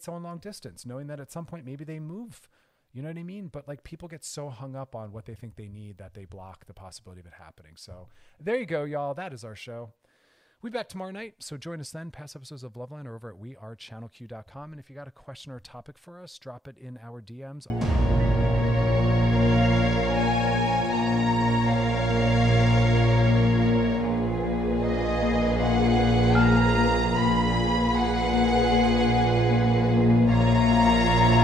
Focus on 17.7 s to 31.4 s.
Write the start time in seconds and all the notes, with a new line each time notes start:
17.80 A#1 A#2 A#4 C#5, impact
18.20 A#2 B6
18.58 A#2 C#5
18.98 A#3
19.37 A#2 F5
19.76 A#2
20.14 A#3 G#5
20.53 A#3
20.92 A#1 A#2 A#4 C#5 A#5
21.69 A#2 F5
22.09 A#3
22.48 A#2
22.88 A#2
23.27 A#3
23.65 A#3
24.03 A#1 A#2 G#4 B4
24.44 A#2
24.81 A#2 D#5
25.22 A#3
25.59 A#2 F#5
25.99 A#2
26.35 A#3 A#5 F6
26.77 A#3
27.15 A#1 A#2 G#4 B4 B5
27.54 A#2
27.93 A#2 F#5
28.33 A#3
28.72 A#2
29.50 A#3
29.90 A#3
30.28 A#1 A#2 F4 C#5 E5 A#5
30.68 A#2
31.07 A#2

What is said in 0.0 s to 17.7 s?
someone long distance, knowing that at some point maybe they move you know what I mean? But like people get so hung up on what they think they need that they block the possibility of it happening. So there you go, y'all. That is our show. Be back tomorrow night, so join us then. Past episodes of Loveline are over at wearechannelq.com. And if you got a question or a topic for us, drop it in our DMs